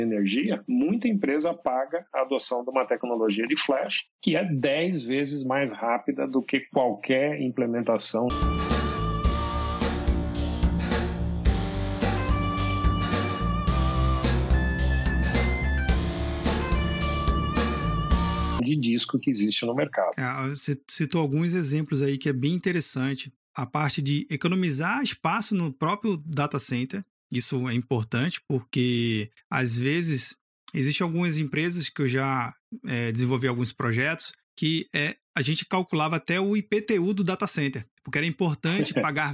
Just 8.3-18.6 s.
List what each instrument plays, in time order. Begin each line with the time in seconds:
Already playing: overdriven electric guitar D2 A2 D3 A3 F4, lead electric guitar D5
8.42 fingered electric bass D1, kick
8.57 snare
8.69 fingered electric bass D2, snare, open hi-hat
8.85 snare
8.98 fingered electric bass A1
9.24 fingered electric bass D1, overdriven electric guitar A#2 F3 A#3, kick, open hi-hat
9.28 overdriven electric guitar D4 F4 A#4
9.53 fingered electric bass D1
9.80 fingered electric bass D1, snare, open hi-hat
10.08 fingered electric bass D1, kick
10.35 fingered electric bass D1, open hi-hat
10.63 fingered electric bass D1, kick
10.78 snare
10.90 fingered electric bass D1, snare, open hi-hat
11.19 fingered electric bass D1
11.45 fingered electric bass G1, overdriven electric guitar G2 D3 G3 A#3 D4 G4, kick, open hi-hat
11.74 fingered electric bass G1
12.01 fingered electric bass G1, lead electric guitar G4, snare, open hi-hat
12.17 lead electric guitar C5
12.29 fingered electric bass G1, lead electric guitar D5, kick
12.57 fingered electric bass G1, lead electric guitar D5, open hi-hat
12.84 fingered electric bass G1, kick
13.00 snare
13.11 fingered electric bass G2, snare, open hi-hat
13.28 snare
13.40 fingered electric bass A#1
13.67 fingered electric bass C2, overdriven electric guitar C3 G3 C4 E4, kick, open hi-hat
13.71 overdriven electric guitar G4 C5
13.95 fingered electric bass C2
14.23 fingered electric bass C2, snare, open hi-hat
14.50 fingered electric bass C2, lead electric guitar A5, kick
14.78 fingered electric bass C2, open hi-hat
15.05 fingered electric bass C2, kick
15.21 snare
15.33 fingered electric bass C2, lead electric guitar C6, snare, open hi-hat
15.61 fingered electric bass C#2, lead electric guitar A5
15.78 lead electric guitar G5
15.88 fingered electric bass D1, overdriven electric guitar D2 A2 D3 A3 F4, kick, open hi-hat
16.18 fingered electric bass D1
16.44 fingered electric bass D1, snare, open hi-hat
16.48 lead electric guitar A4
16.60 lead electric guitar C5
16.72 fingered electric bass D1, lead electric guitar D5, kick
17.01 fingered electric bass D1, lead electric guitar D5, open hi-hat
17.28 fingered electric bass D1, kick
17.55 fingered electric bass D2, snare, open hi-hat
17.71 snare
17.83 fingered electric bass A1
18.10 fingered electric bass D1, overdriven electric guitar A#2 F3 A#3 D4 F4 A#4, kick, open hi-hat
18.38 fingered electric bass D1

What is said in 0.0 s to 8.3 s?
energia, muita empresa paga a adoção de uma tecnologia de flash que é 10 vezes mais rápida do que qualquer implementação